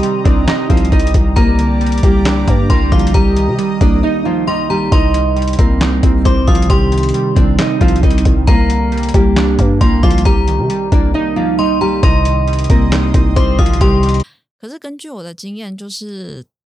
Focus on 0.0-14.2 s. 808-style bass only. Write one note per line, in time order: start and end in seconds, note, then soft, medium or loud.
0.25 0.47 C2 loud
0.70 0.91 C2 loud
0.92 1.13 C2 loud
1.14 1.36 C2 loud
1.37 2.00 C2 loud
2.03 2.46 C2 loud
2.48 2.69 G2 loud
2.70 2.91 C2 loud
2.92 3.13 C2 loud
3.14 3.49 C2 loud
3.48 3.58 C3 loud
3.81 4.03 C2 loud
4.92 5.56 C2 loud
5.59 6.01 C2 loud
6.03 6.24 C2 loud
6.25 6.47 C2 loud
6.48 6.69 C2 loud
6.70 7.12 C2 loud
7.37 7.58 C2 loud
7.81 8.02 C2 loud
8.03 8.24 C2 loud
8.25 8.47 C2 loud
8.48 9.12 C2 loud
9.14 9.57 C2 loud
9.59 9.80 G2 loud
9.81 10.02 C2 loud
10.03 10.25 C2 loud
10.25 10.60 C2 loud
10.59 10.69 C3 loud
10.92 11.14 C2 loud
12.03 12.67 C2 loud
12.70 13.12 C2 loud
13.14 13.36 C2 loud
13.36 13.58 C2 loud
13.59 13.80 C2 loud
13.81 14.23 C2 loud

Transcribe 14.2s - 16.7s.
可是根据我的经验，就是